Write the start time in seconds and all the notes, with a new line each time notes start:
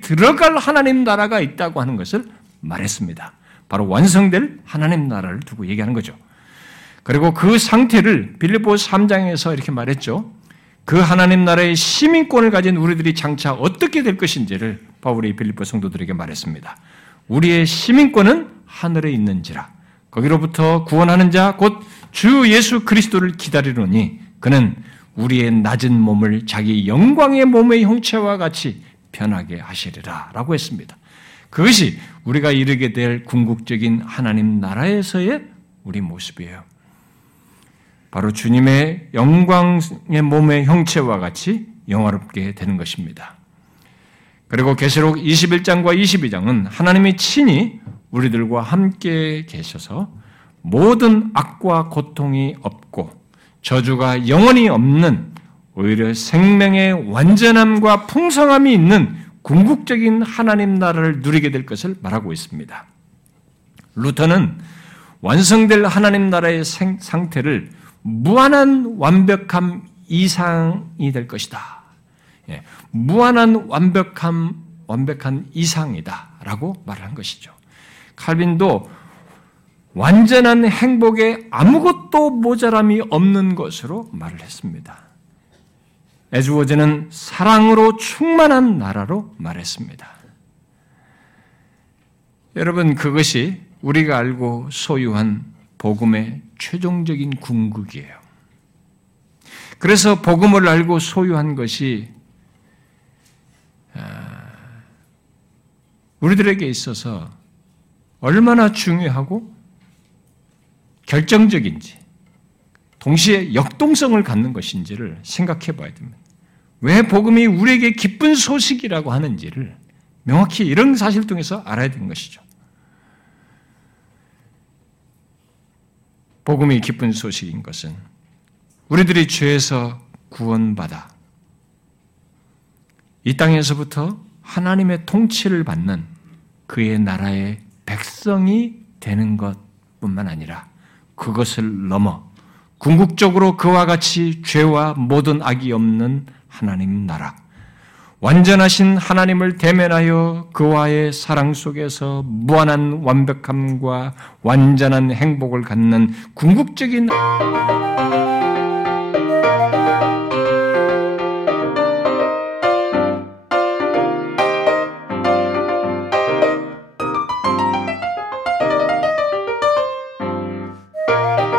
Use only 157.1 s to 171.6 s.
157.10 A#2 A#3 A#4 C6
157.40 D#3 D#4 G4
157.52 A#2 A#3 A#4 A#5
157.68 D#3 D#4 G4
157.81 G5
157.97 C3 C4 C5
158.10 C3 C4 C5 F5
158.25 G5
158.41 F3 F4 G4
158.55 F3 F4 G4
158.69 G5
158.85 F3 F4 G4
159.14 D#3 D#4 G4
159.29 D#5
159.43 A#2 A#3 A#4
159.59 F5
159.72 D#3 D#4 G4 G5
159.86 A#2 A#3 A#4
160.01 D#3 D#4 G4
160.30 C3 C4 C5
160.45 C3 C4 C5
160.74 F3 F4 G4
160.88 F3 F4 G4
161.18 F3 F4 G4
161.47 D#3 D#4 G4
161.61 C3 D#3 A#3
161.76 D4 D5
162.05 C4 D#4 G4 C5
162.15 D5
162.19 D#4 A#4 C5 D#5
162.62 F4 C5 D5 F5
162.92 G2 F3 C4 D4 F4 G4 D5
163.51 F4 C5 D5 F5
163.80 D4 F4 G4 D5
163.93 C3 D#3 A#3 F4 F5
164.38 G4 C5 D#5 G5
164.66 D#4 A#4 C5 D#5
165.09 G2 F3 C4
165.24 F4 C5 D5 F5
165.54 D4 F4 G4 D5
165.68 F4 C5 D5 F5
165.83 G2 F3 C4
166.12 G4 C5 D#5 G5
166.27 C3 D#3 A#3
166.42 D#4 A#4 C5 D#5
167.00 C3 D#3 A#3 D#6
167.15 D6
167.29 B5
167.44 G2 F3 C4 C6
167.59 A#5
167.73 G5
167.87 E5
168.02 F5
168.17 G#4
168.32 C5
168.46 F5
168.60 C3 D#3 A#3 D#5
168.70 D5
168.80 D#5
168.89 F5
169.03 D#5
169.18 D5
169.32 G4
169.47 A#4
169.62 D5
169.77 C5
170.20 G2 F3 C4
170.95 D#5
171.08 A#2 A#3 A#4
171.24 F5
171.37 D#3 D#4 G4 G5
171.52 A#2 A#3 A#4 A#5